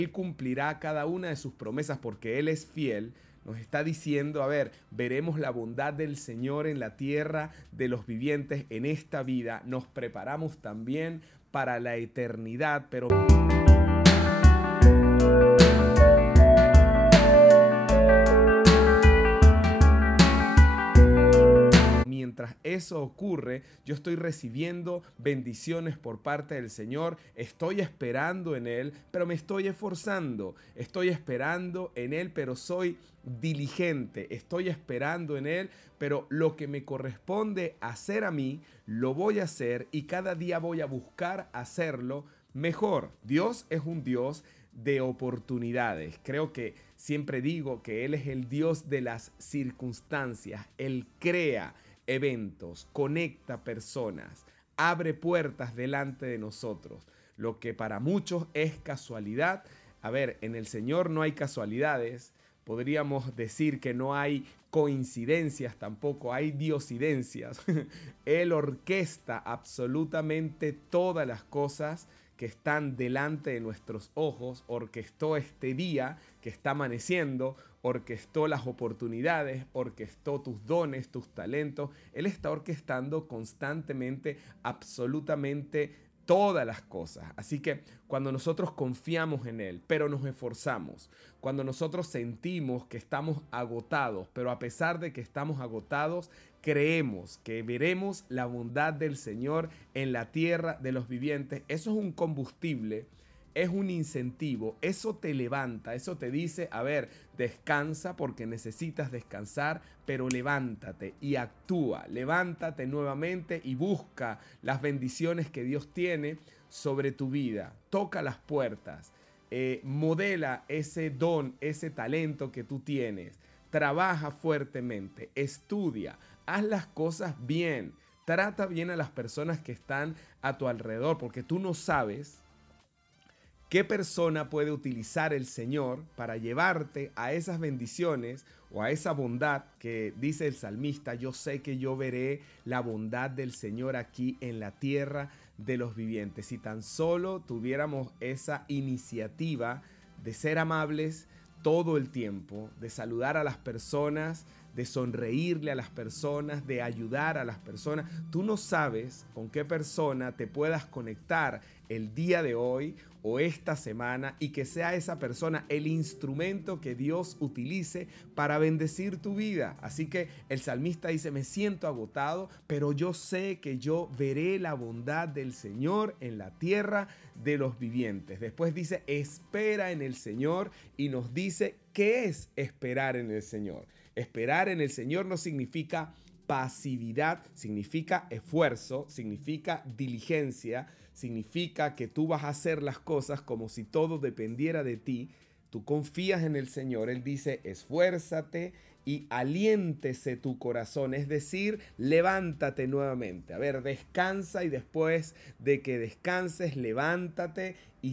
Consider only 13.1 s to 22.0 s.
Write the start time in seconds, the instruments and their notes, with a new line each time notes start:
Already playing: analog synth bass G2, clean electric guitar E3 G3, soft synth lead G4
13.11 clean electric guitar D4
13.29 analog synth bass D2, clean electric guitar E3, kick, closed hi-hat
13.49 clean electric guitar D4, snare
13.66 analog synth bass E2, clean electric guitar G3, kick, closed hi-hat
13.88 clean electric guitar D4
14.05 clean electric guitar G3, snare, closed hi-hat
14.26 clean electric guitar D4
14.43 clean electric guitar F#4, kick, closed hi-hat
14.64 clean electric guitar D4
14.81 analog synth bass B1, clean electric guitar B2, soft synth lead B4, kick, closed hi-hat
15.03 clean electric guitar D4
15.20 clean electric guitar A3, closed hi-hat
15.41 clean electric guitar D4
15.58 analog synth bass D2, clean electric guitar A3, snare, closed hi-hat
15.79 clean electric guitar D4
15.96 analog synth bass A1, clean electric guitar F#4, soft synth lead D5, kick, closed hi-hat
16.18 clean electric guitar D4
16.35 analog synth bass B1, clean electric guitar B2, soft synth lead E5, kick, closed hi-hat
16.57 clean electric guitar D4, snare
16.74 analog synth bass A1, clean electric guitar A3, soft synth lead E5, kick, closed hi-hat
16.95 clean electric guitar D4
17.12 clean electric guitar A3, soft synth lead D5, snare, closed hi-hat
17.34 clean electric guitar D4
17.50 clean electric guitar F#4, closed hi-hat
17.72 clean electric guitar D4
17.89 analog synth bass A1, clean electric guitar A3, soft synth lead C#5, closed hi-hat
18.09 clean electric guitar G4
18.26 clean electric guitar C#4, closed hi-hat
18.31 soft synth lead A4
18.47 clean electric guitar G4
18.65 analog synth bass C#2, clean electric guitar C#4, snare, closed hi-hat
18.87 clean electric guitar G4
19.03 analog synth bass A1, clean electric guitar B4, kick, closed hi-hat
19.25 clean electric guitar G4
19.42 analog synth bass E2, clean electric guitar A3, kick, closed hi-hat
19.64 clean electric guitar G4, snare
19.81 analog synth bass C#2, clean electric guitar C#4, kick, closed hi-hat
20.02 clean electric guitar G4
20.19 clean electric guitar C#4, snare, closed hi-hat
20.40 clean electric guitar G4
20.57 clean electric guitar B4, kick, closed hi-hat
20.78 clean electric guitar G4
20.95 analog synth bass B1, clean electric guitar B2, soft synth lead B4, kick, closed hi-hat
21.17 clean electric guitar D4
21.33 clean electric guitar A3, closed hi-hat
21.56 clean electric guitar D4
21.72 analog synth bass D2, clean electric guitar A3, snare, closed hi-hat
21.93 clean electric guitar D4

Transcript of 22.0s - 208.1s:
mientras eso ocurre, yo estoy recibiendo bendiciones por parte del Señor, estoy esperando en Él, pero me estoy esforzando, estoy esperando en Él, pero soy diligente, estoy esperando en Él, pero lo que me corresponde hacer a mí, lo voy a hacer y cada día voy a buscar hacerlo mejor. Dios es un Dios de oportunidades. Creo que siempre digo que Él es el Dios de las circunstancias. Él crea eventos, conecta personas, abre puertas delante de nosotros. Lo que para muchos es casualidad. A ver, en el Señor no hay casualidades. Podríamos decir que no hay coincidencias tampoco, hay diosidencias. Él orquesta absolutamente todas las cosas que están delante de nuestros ojos, orquestó este día que está amaneciendo, orquestó las oportunidades, orquestó tus dones, tus talentos. Él está orquestando constantemente, absolutamente todas las cosas. Así que cuando nosotros confiamos en Él, pero nos esforzamos, cuando nosotros sentimos que estamos agotados, pero a pesar de que estamos agotados, creemos que veremos la bondad del Señor en la tierra de los vivientes, eso es un combustible es un incentivo, eso te levanta, eso te dice, a ver, descansa porque necesitas descansar, pero levántate y actúa, levántate nuevamente y busca las bendiciones que Dios tiene sobre tu vida, toca las puertas, eh, modela ese don, ese talento que tú tienes, trabaja fuertemente, estudia, haz las cosas bien, trata bien a las personas que están a tu alrededor, porque tú no sabes ¿Qué persona puede utilizar el Señor para llevarte a esas bendiciones o a esa bondad que dice el salmista? Yo sé que yo veré la bondad del Señor aquí en la tierra de los vivientes. Si tan solo tuviéramos esa iniciativa de ser amables todo el tiempo, de saludar a las personas, de sonreírle a las personas, de ayudar a las personas. Tú no sabes con qué persona te puedas conectar el día de hoy o esta semana y que sea esa persona el instrumento que Dios utilice para bendecir tu vida. Así que el salmista dice, me siento agotado, pero yo sé que yo veré la bondad del Señor en la tierra de los vivientes. Después dice, espera en el Señor y nos dice, ¿qué es esperar en el Señor? Esperar en el Señor no significa pasividad, significa esfuerzo, significa diligencia, significa que tú vas a hacer las cosas como si todo dependiera de ti. Tú confías en el Señor, Él dice, esfuérzate y aliéntese tu corazón, es decir, levántate nuevamente. A ver, descansa y después de que descanses, levántate y